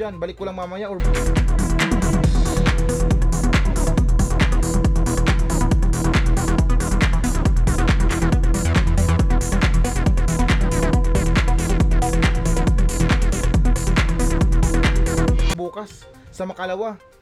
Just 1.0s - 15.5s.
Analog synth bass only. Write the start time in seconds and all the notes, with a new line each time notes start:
1.04 E1
1.15 E1
1.26 E1
1.48 E1
1.59 E1
1.70 E1
1.91 E1
2.02 E1
2.13 E1
2.35 E1
2.45 E1
2.57 E1
2.78 E1
2.89 E1
3.00 E1
3.22 E1
3.32 E1
3.44 E1
3.65 D1
3.76 D1
3.87 D1
4.09 E1
4.19 E1
4.30 E1
4.52 E1
4.63 E1
4.74 E1
4.96 E1
5.06 E1
5.17 E1
5.39 D1
5.50 D1
5.61 D1
5.83 E1
5.93 E1
6.04 E1
6.26 E1
6.37 E1
6.48 E1
6.69 E1
6.80 E1
6.91 E1
7.13 D1
7.24 D1
7.35 D1
7.56 E1
7.67 E1
7.78 E1
8.00 E1
8.11 E1
8.22 E1
8.43 E1
8.54 E1
8.65 E2
8.87 E2
8.97 E2
9.08 E2
9.30 E1
9.41 E1
9.52 E1
9.74 E1
9.84 E1
9.96 E1
10.17 E1
10.28 E1
10.39 E1
10.61 D1
10.72 D1
10.82 D1
11.04 E1
11.15 E1
11.26 E1
11.48 E1
11.58 E1
11.69 E1
11.91 E1
12.02 E1
12.13 E1
12.35 D1
12.45 D1
12.56 D1
12.78 E1
12.89 E1
13.00 E1
13.22 E1
13.32 E1
13.43 E1
13.65 E1
13.76 E1
13.87 E1
14.09 D1
14.19 D1
14.30 D1
14.52 E1
14.63 E1
14.74 E1
14.96 E1
15.06 E1
15.17 E1
15.39 E1
15.50 E1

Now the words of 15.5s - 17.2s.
bukas. Sa makalawa.